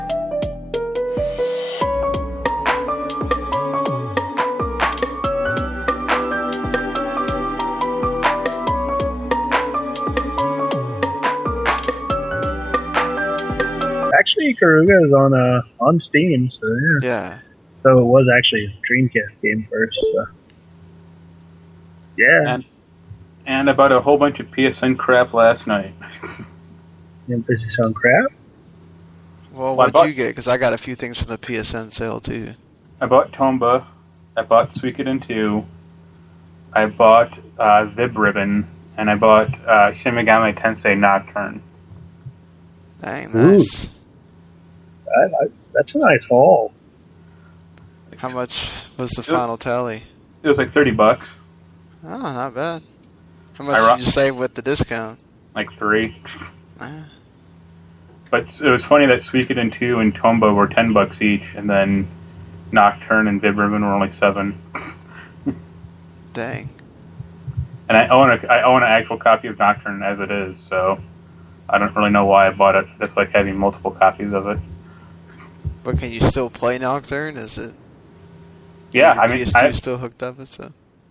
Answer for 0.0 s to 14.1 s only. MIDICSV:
0, 0, Header, 1, 9, 480
1, 0, Start_track
1, 0, Key_signature, 2, "minor"
1, 0, Tempo, 428571
1, 110, Time_signature, 4, 2, 24, 8
1, 15807, End_track
2, 0, Start_track
2, 0, Title_t, "Grand piano"
2, 0, Program_c, 0, 0
2, 105, Note_on_c, 0, 76, 80
2, 303, Note_off_c, 0, 76, 0
2, 350, Note_on_c, 0, 74, 77
2, 545, Note_off_c, 0, 74, 0
2, 825, Note_on_c, 0, 70, 76
2, 1023, Note_off_c, 0, 70, 0
2, 1068, Note_on_c, 0, 71, 88
2, 1264, Note_off_c, 0, 71, 0
2, 1314, Note_on_c, 0, 74, 81
2, 1508, Note_off_c, 0, 74, 0
2, 1550, Note_on_c, 0, 71, 85
2, 2001, Note_off_c, 0, 71, 0
2, 2030, Note_on_c, 0, 83, 86
2, 2225, Note_off_c, 0, 83, 0
2, 2270, Note_on_c, 0, 85, 80
2, 2465, Note_off_c, 0, 85, 0
2, 2748, Note_on_c, 0, 82, 88
2, 2944, Note_off_c, 0, 82, 0
2, 2992, Note_on_c, 0, 83, 83
2, 3186, Note_off_c, 0, 83, 0
2, 3230, Note_on_c, 0, 86, 77
2, 3681, Note_off_c, 0, 86, 0
2, 3707, Note_on_c, 0, 86, 79
2, 3904, Note_off_c, 0, 86, 0
2, 3942, Note_on_c, 0, 83, 82
2, 4141, Note_off_c, 0, 83, 0
2, 4184, Note_on_c, 0, 85, 80
2, 4382, Note_off_c, 0, 85, 0
2, 4668, Note_on_c, 0, 82, 70
2, 4864, Note_off_c, 0, 82, 0
2, 4908, Note_on_c, 0, 83, 89
2, 5104, Note_off_c, 0, 83, 0
2, 5147, Note_on_c, 0, 86, 78
2, 5343, Note_off_c, 0, 86, 0
2, 5391, Note_on_c, 0, 85, 85
2, 5842, Note_off_c, 0, 85, 0
2, 5869, Note_on_c, 0, 88, 88
2, 6065, Note_off_c, 0, 88, 0
2, 6109, Note_on_c, 0, 90, 81
2, 6305, Note_off_c, 0, 90, 0
2, 6586, Note_on_c, 0, 86, 92
2, 6783, Note_off_c, 0, 86, 0
2, 6831, Note_on_c, 0, 88, 77
2, 7026, Note_off_c, 0, 88, 0
2, 7074, Note_on_c, 0, 91, 82
2, 7523, Note_off_c, 0, 91, 0
2, 7553, Note_on_c, 0, 91, 82
2, 7747, Note_off_c, 0, 91, 0
2, 7786, Note_on_c, 0, 88, 79
2, 7983, Note_off_c, 0, 88, 0
2, 8029, Note_on_c, 0, 86, 81
2, 8225, Note_off_c, 0, 86, 0
2, 8505, Note_on_c, 0, 82, 79
2, 8702, Note_off_c, 0, 82, 0
2, 8748, Note_on_c, 0, 83, 90
2, 8944, Note_off_c, 0, 83, 0
2, 8995, Note_on_c, 0, 86, 83
2, 9188, Note_off_c, 0, 86, 0
2, 9230, Note_on_c, 0, 83, 84
2, 9681, Note_off_c, 0, 83, 0
2, 9710, Note_on_c, 0, 83, 85
2, 9906, Note_off_c, 0, 83, 0
2, 9951, Note_on_c, 0, 85, 77
2, 10146, Note_off_c, 0, 85, 0
2, 10428, Note_on_c, 0, 82, 91
2, 10624, Note_off_c, 0, 82, 0
2, 10672, Note_on_c, 0, 83, 82
2, 10867, Note_off_c, 0, 83, 0
2, 10910, Note_on_c, 0, 86, 80
2, 11361, Note_off_c, 0, 86, 0
2, 11387, Note_on_c, 0, 86, 79
2, 11584, Note_off_c, 0, 86, 0
2, 11622, Note_on_c, 0, 83, 88
2, 11821, Note_off_c, 0, 83, 0
2, 11865, Note_on_c, 0, 85, 82
2, 12062, Note_off_c, 0, 85, 0
2, 12349, Note_on_c, 0, 82, 71
2, 12545, Note_off_c, 0, 82, 0
2, 12588, Note_on_c, 0, 83, 89
2, 12784, Note_off_c, 0, 83, 0
2, 12827, Note_on_c, 0, 86, 77
2, 13024, Note_off_c, 0, 86, 0
2, 13073, Note_on_c, 0, 85, 84
2, 13522, Note_off_c, 0, 85, 0
2, 13551, Note_on_c, 0, 88, 88
2, 13746, Note_off_c, 0, 88, 0
2, 13789, Note_on_c, 0, 90, 80
2, 13985, Note_off_c, 0, 90, 0
2, 14265, Note_on_c, 0, 86, 89
2, 14463, Note_off_c, 0, 86, 0
2, 14510, Note_on_c, 0, 88, 80
2, 14705, Note_off_c, 0, 88, 0
2, 14754, Note_on_c, 0, 91, 81
2, 15203, Note_off_c, 0, 91, 0
2, 15232, Note_on_c, 0, 91, 86
2, 15427, Note_off_c, 0, 91, 0
2, 15466, Note_on_c, 0, 88, 80
2, 15663, Note_off_c, 0, 88, 0
2, 15710, Note_on_c, 0, 86, 84
2, 15807, Note_off_c, 0, 86, 0
2, 15807, End_track
3, 0, Start_track
3, 0, Title_t, "Soft synth lead"
3, 0, Program_c, 1, 80
3, 2030, Note_on_c, 1, 73, 116
3, 2481, Note_off_c, 1, 73, 0
3, 2985, Note_on_c, 1, 71, 90
3, 3215, Note_off_c, 1, 71, 0
3, 3225, Note_on_c, 1, 74, 80
3, 3455, Note_off_c, 1, 74, 0
3, 3951, Note_on_c, 1, 73, 121
3, 4401, Note_off_c, 1, 73, 0
3, 4904, Note_on_c, 1, 71, 84
3, 5135, Note_off_c, 1, 71, 0
3, 5147, Note_on_c, 1, 70, 82
3, 5376, Note_off_c, 1, 70, 0
3, 5866, Note_on_c, 1, 73, 104
3, 6319, Note_off_c, 1, 73, 0
3, 6831, Note_on_c, 1, 71, 89
3, 7058, Note_off_c, 1, 71, 0
3, 7067, Note_on_c, 1, 74, 76
3, 7296, Note_off_c, 1, 74, 0
3, 7789, Note_on_c, 1, 73, 111
3, 8240, Note_off_c, 1, 73, 0
3, 8751, Note_on_c, 1, 71, 76
3, 9201, Note_off_c, 1, 71, 0
3, 9228, Note_on_c, 1, 74, 93
3, 9457, Note_off_c, 1, 74, 0
3, 9465, Note_on_c, 1, 76, 81
3, 9695, Note_off_c, 1, 76, 0
3, 9710, Note_on_c, 1, 73, 111
3, 10161, Note_off_c, 1, 73, 0
3, 10666, Note_on_c, 1, 71, 88
3, 10896, Note_off_c, 1, 71, 0
3, 10907, Note_on_c, 1, 74, 81
3, 11136, Note_off_c, 1, 74, 0
3, 11632, Note_on_c, 1, 73, 115
3, 12082, Note_off_c, 1, 73, 0
3, 12585, Note_on_c, 1, 71, 84
3, 12815, Note_off_c, 1, 71, 0
3, 12828, Note_on_c, 1, 70, 83
3, 13056, Note_off_c, 1, 70, 0
3, 13546, Note_on_c, 1, 73, 107
3, 13999, Note_off_c, 1, 73, 0
3, 14511, Note_on_c, 1, 71, 86
3, 14738, Note_off_c, 1, 71, 0
3, 14746, Note_on_c, 1, 74, 76
3, 14976, Note_off_c, 1, 74, 0
3, 15469, Note_on_c, 1, 73, 109
3, 15807, Note_off_c, 1, 73, 0
3, 15807, End_track
4, 0, Start_track
4, 0, Title_t, "String section"
4, 0, Program_c, 2, 48
4, 2028, Note_on_c, 2, 61, 97
4, 2029, Note_on_c, 2, 50, 88
4, 2029, Note_on_c, 2, 59, 81
4, 5830, Note_off_c, 2, 61, 0
4, 5831, Note_off_c, 2, 50, 0
4, 5869, Note_on_c, 2, 52, 91
4, 5869, Note_on_c, 2, 62, 82
4, 5869, Note_on_c, 2, 67, 100
4, 9671, Note_off_c, 2, 52, 0
4, 9671, Note_off_c, 2, 62, 0
4, 9671, Note_off_c, 2, 67, 0
4, 9709, Note_on_c, 2, 50, 90
4, 9709, Note_on_c, 2, 61, 97
4, 13504, Note_off_c, 2, 59, 0
4, 13511, Note_off_c, 2, 50, 0
4, 13511, Note_off_c, 2, 61, 0
4, 13550, Note_on_c, 2, 52, 87
4, 13550, Note_on_c, 2, 59, 83
4, 13550, Note_on_c, 2, 62, 82
4, 13550, Note_on_c, 2, 67, 102
4, 15807, Note_off_c, 2, 52, 0
4, 15807, Note_off_c, 2, 59, 0
4, 15807, Note_off_c, 2, 62, 0
4, 15807, Note_off_c, 2, 67, 0
4, 15807, End_track
5, 0, Start_track
5, 0, Title_t, "Synth keys"
5, 0, Program_c, 3, 88
5, 0, Control_c, 3, 64, 127
5, 0, Note_on_c, 3, 52, 72
5, 0, Note_on_c, 3, 55, 59
5, 0, Note_on_c, 3, 59, 60
5, 0, Note_on_c, 3, 62, 75
5, 1955, Note_off_c, 3, 52, 0
5, 1975, Note_off_c, 3, 55, 0
5, 1995, Note_off_c, 3, 59, 0
5, 2015, Note_off_c, 3, 62, 0
5, 2045, Control_c, 3, 64, 0
5, 15807, End_track
6, 0, Start_track
6, 0, Title_t, "808-style bass"
6, 0, Program_c, 4, 38
6, 0, Note_on_c, 4, 28, 103
6, 447, Note_off_c, 4, 28, 0
6, 476, Note_on_c, 4, 28, 107
6, 1069, Note_on_c, 4, 30, 101
6, 1086, Note_off_c, 4, 28, 0
6, 1196, Note_on_c, 4, 28, 101
6, 1213, Note_off_c, 4, 30, 0
6, 1303, Note_off_c, 4, 28, 0
6, 1309, Note_on_c, 4, 28, 102
6, 1549, Note_off_c, 4, 28, 0
6, 2029, Note_on_c, 4, 35, 105
6, 2269, Note_on_c, 4, 34, 103
6, 2286, Note_off_c, 4, 35, 0
6, 2390, Note_off_c, 4, 34, 0
6, 2396, Note_on_c, 4, 35, 103
6, 3551, Note_off_c, 4, 35, 0
6, 3596, Note_on_c, 4, 35, 108
6, 3949, Note_on_c, 4, 50, 95
6, 3966, Note_off_c, 4, 35, 0
6, 4298, Note_off_c, 4, 50, 0
6, 4316, Note_on_c, 4, 47, 108
6, 4556, Note_on_c, 4, 42, 103
6, 4572, Note_off_c, 4, 47, 0
6, 4784, Note_off_c, 4, 42, 0
6, 5149, Note_on_c, 4, 35, 110
6, 5840, Note_off_c, 4, 35, 0
6, 5869, Note_on_c, 4, 28, 106
6, 6109, Note_on_c, 4, 47, 104
6, 6126, Note_off_c, 4, 28, 0
6, 6230, Note_off_c, 4, 47, 0
6, 6237, Note_on_c, 4, 35, 107
6, 7392, Note_off_c, 4, 35, 0
6, 7436, Note_on_c, 4, 28, 107
6, 8128, Note_off_c, 4, 28, 0
6, 8156, Note_on_c, 4, 28, 107
6, 8749, Note_on_c, 4, 30, 100
6, 8766, Note_off_c, 4, 28, 0
6, 8876, Note_on_c, 4, 28, 99
6, 8893, Note_off_c, 4, 30, 0
6, 8983, Note_off_c, 4, 28, 0
6, 8989, Note_on_c, 4, 28, 104
6, 9469, Note_on_c, 4, 26, 99
6, 9486, Note_off_c, 4, 28, 0
6, 9597, Note_on_c, 4, 28, 104
6, 9613, Note_off_c, 4, 26, 0
6, 9704, Note_off_c, 4, 28, 0
6, 9709, Note_on_c, 4, 35, 107
6, 9949, Note_on_c, 4, 34, 102
6, 9966, Note_off_c, 4, 35, 0
6, 10070, Note_off_c, 4, 34, 0
6, 10077, Note_on_c, 4, 35, 106
6, 11232, Note_off_c, 4, 35, 0
6, 11277, Note_on_c, 4, 35, 109
6, 11629, Note_on_c, 4, 50, 100
6, 11646, Note_off_c, 4, 35, 0
6, 11978, Note_off_c, 4, 50, 0
6, 11996, Note_on_c, 4, 47, 109
6, 12236, Note_on_c, 4, 42, 99
6, 12253, Note_off_c, 4, 47, 0
6, 12464, Note_off_c, 4, 42, 0
6, 12829, Note_on_c, 4, 35, 104
6, 13521, Note_off_c, 4, 35, 0
6, 13550, Note_on_c, 4, 28, 106
6, 13790, Note_on_c, 4, 47, 104
6, 13807, Note_off_c, 4, 28, 0
6, 13910, Note_off_c, 4, 47, 0
6, 13917, Note_on_c, 4, 35, 105
6, 15072, Note_off_c, 4, 35, 0
6, 15116, Note_on_c, 4, 28, 103
6, 15807, Note_off_c, 4, 28, 0
6, 15807, End_track
7, 0, Start_track
7, 0, Title_t, "Impact"
7, 0, Program_c, 5, 103
7, 2029, Note_on_c, 5, 60, 87
7, 3949, Note_off_c, 5, 60, 0
7, 15807, End_track
8, 0, Start_track
8, 0, Title_t, "Reverse cymbal"
8, 0, Program_c, 6, 119
8, 1069, Note_on_c, 6, 60, 83
8, 2029, Note_off_c, 6, 60, 0
8, 15807, End_track
9, 0, Start_track
9, 0, Title_t, "Drums"
9, 109, Note_on_c, 9, 42, 98
9, 221, Note_off_c, 9, 42, 0
9, 476, Note_on_c, 9, 42, 75
9, 588, Note_off_c, 9, 42, 0
9, 829, Note_on_c, 9, 42, 93
9, 941, Note_off_c, 9, 42, 0
9, 1069, Note_on_c, 9, 42, 72
9, 1181, Note_off_c, 9, 42, 0
9, 2029, Note_on_c, 9, 42, 101
9, 2141, Note_off_c, 9, 42, 0
9, 2397, Note_on_c, 9, 42, 77
9, 2509, Note_off_c, 9, 42, 0
9, 2750, Note_on_c, 9, 37, 103
9, 2750, Note_on_c, 9, 42, 95
9, 2862, Note_off_c, 9, 37, 0
9, 2862, Note_off_c, 9, 42, 0
9, 2990, Note_on_c, 9, 42, 70
9, 2991, Note_on_c, 9, 39, 108
9, 3102, Note_off_c, 9, 42, 0
9, 3103, Note_off_c, 9, 39, 0
9, 3470, Note_on_c, 9, 42, 89
9, 3582, Note_off_c, 9, 42, 0
9, 3709, Note_on_c, 9, 37, 103
9, 3709, Note_on_c, 9, 42, 81
9, 3821, Note_off_c, 9, 37, 0
9, 3821, Note_off_c, 9, 42, 0
9, 3949, Note_on_c, 9, 42, 97
9, 4061, Note_off_c, 9, 42, 0
9, 4316, Note_on_c, 9, 42, 75
9, 4428, Note_off_c, 9, 42, 0
9, 4669, Note_on_c, 9, 37, 101
9, 4669, Note_on_c, 9, 42, 92
9, 4781, Note_off_c, 9, 37, 0
9, 4781, Note_off_c, 9, 42, 0
9, 4909, Note_on_c, 9, 42, 74
9, 4910, Note_on_c, 9, 39, 62
9, 5021, Note_off_c, 9, 42, 0
9, 5022, Note_off_c, 9, 39, 0
9, 5389, Note_on_c, 9, 39, 127
9, 5389, Note_on_c, 9, 42, 53
9, 5452, Note_off_c, 9, 42, 0
9, 5452, Note_on_c, 9, 42, 63
9, 5501, Note_off_c, 9, 39, 0
9, 5516, Note_off_c, 9, 42, 0
9, 5516, Note_on_c, 9, 42, 73
9, 5573, Note_off_c, 9, 42, 0
9, 5573, Note_on_c, 9, 42, 89
9, 5628, Note_on_c, 9, 37, 102
9, 5629, Note_on_c, 9, 46, 60
9, 5685, Note_off_c, 9, 42, 0
9, 5740, Note_off_c, 9, 37, 0
9, 5741, Note_off_c, 9, 46, 0
9, 5869, Note_on_c, 9, 42, 98
9, 5981, Note_off_c, 9, 42, 0
9, 6237, Note_on_c, 9, 42, 78
9, 6349, Note_off_c, 9, 42, 0
9, 6589, Note_on_c, 9, 37, 106
9, 6589, Note_on_c, 9, 42, 94
9, 6701, Note_off_c, 9, 37, 0
9, 6701, Note_off_c, 9, 42, 0
9, 6829, Note_on_c, 9, 42, 69
9, 6830, Note_on_c, 9, 39, 109
9, 6941, Note_off_c, 9, 42, 0
9, 6942, Note_off_c, 9, 39, 0
9, 7310, Note_on_c, 9, 42, 92
9, 7422, Note_off_c, 9, 42, 0
9, 7549, Note_on_c, 9, 37, 101
9, 7550, Note_on_c, 9, 42, 79
9, 7661, Note_off_c, 9, 37, 0
9, 7662, Note_off_c, 9, 42, 0
9, 7789, Note_on_c, 9, 42, 101
9, 7901, Note_off_c, 9, 42, 0
9, 8157, Note_on_c, 9, 42, 77
9, 8269, Note_off_c, 9, 42, 0
9, 8509, Note_on_c, 9, 42, 94
9, 8621, Note_off_c, 9, 42, 0
9, 8749, Note_on_c, 9, 42, 75
9, 8861, Note_off_c, 9, 42, 0
9, 9230, Note_on_c, 9, 39, 120
9, 9230, Note_on_c, 9, 42, 84
9, 9342, Note_off_c, 9, 39, 0
9, 9342, Note_off_c, 9, 42, 0
9, 9470, Note_on_c, 9, 37, 99
9, 9470, Note_on_c, 9, 46, 56
9, 9582, Note_off_c, 9, 37, 0
9, 9582, Note_off_c, 9, 46, 0
9, 9710, Note_on_c, 9, 42, 101
9, 9822, Note_off_c, 9, 42, 0
9, 10077, Note_on_c, 9, 42, 76
9, 10189, Note_off_c, 9, 42, 0
9, 10430, Note_on_c, 9, 37, 105
9, 10430, Note_on_c, 9, 42, 90
9, 10542, Note_off_c, 9, 37, 0
9, 10542, Note_off_c, 9, 42, 0
9, 10670, Note_on_c, 9, 42, 69
9, 10671, Note_on_c, 9, 39, 105
9, 10782, Note_off_c, 9, 42, 0
9, 10783, Note_off_c, 9, 39, 0
9, 11150, Note_on_c, 9, 42, 90
9, 11262, Note_off_c, 9, 42, 0
9, 11389, Note_on_c, 9, 37, 102
9, 11390, Note_on_c, 9, 42, 81
9, 11501, Note_off_c, 9, 37, 0
9, 11502, Note_off_c, 9, 42, 0
9, 11630, Note_on_c, 9, 42, 96
9, 11742, Note_off_c, 9, 42, 0
9, 11997, Note_on_c, 9, 42, 80
9, 12109, Note_off_c, 9, 42, 0
9, 12349, Note_on_c, 9, 37, 101
9, 12349, Note_on_c, 9, 42, 96
9, 12461, Note_off_c, 9, 37, 0
9, 12461, Note_off_c, 9, 42, 0
9, 12589, Note_on_c, 9, 42, 75
9, 12590, Note_on_c, 9, 39, 64
9, 12701, Note_off_c, 9, 42, 0
9, 12702, Note_off_c, 9, 39, 0
9, 13069, Note_on_c, 9, 39, 126
9, 13069, Note_on_c, 9, 42, 51
9, 13133, Note_off_c, 9, 42, 0
9, 13133, Note_on_c, 9, 42, 65
9, 13181, Note_off_c, 9, 39, 0
9, 13197, Note_off_c, 9, 42, 0
9, 13197, Note_on_c, 9, 42, 74
9, 13253, Note_off_c, 9, 42, 0
9, 13253, Note_on_c, 9, 42, 86
9, 13309, Note_on_c, 9, 37, 101
9, 13365, Note_off_c, 9, 42, 0
9, 13421, Note_off_c, 9, 37, 0
9, 13550, Note_on_c, 9, 42, 102
9, 13662, Note_off_c, 9, 42, 0
9, 13917, Note_on_c, 9, 42, 80
9, 14029, Note_off_c, 9, 42, 0
9, 14269, Note_on_c, 9, 37, 102
9, 14269, Note_on_c, 9, 42, 93
9, 14381, Note_off_c, 9, 37, 0
9, 14381, Note_off_c, 9, 42, 0
9, 14510, Note_on_c, 9, 42, 71
9, 14511, Note_on_c, 9, 39, 108
9, 14622, Note_off_c, 9, 42, 0
9, 14623, Note_off_c, 9, 39, 0
9, 14990, Note_on_c, 9, 42, 89
9, 15102, Note_off_c, 9, 42, 0
9, 15229, Note_on_c, 9, 37, 102
9, 15230, Note_on_c, 9, 42, 79
9, 15341, Note_off_c, 9, 37, 0
9, 15342, Note_off_c, 9, 42, 0
9, 15469, Note_on_c, 9, 42, 95
9, 15581, Note_off_c, 9, 42, 0
9, 15807, End_track
0, 0, End_of_file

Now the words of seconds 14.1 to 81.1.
Actually, Ikaruga is on uh, on Steam, so yeah. yeah. So it was actually a Dreamcast game first. So. Yeah, And and I bought a whole bunch of PSN crap last night. and does it sound crap? Well, Well, what'd bought- you get? Because I got a few things from the PSN sale too. I bought Tomba. I bought Suikoden 2. I bought uh, Vib Ribbon. And I bought uh, Shin Megami Tensei Nocturne. Dang, Ooh. nice. I, I, that's a nice haul. How much was the final tally? It was like 30 bucks. Oh, not bad. How much I did you save with the discount? Like three. Ah, But it was funny that Suikoden 2 and Tomba were 10 bucks each. And then Nocturne and Vib Ribbon were only 7. dang. And I own a I own an actual copy of Nocturne as it is, so I don't really know why I bought it. It's like having multiple copies of it. But can you still play Nocturne? Is it? Yeah, I mean, PS2 I, still hooked up and stuff.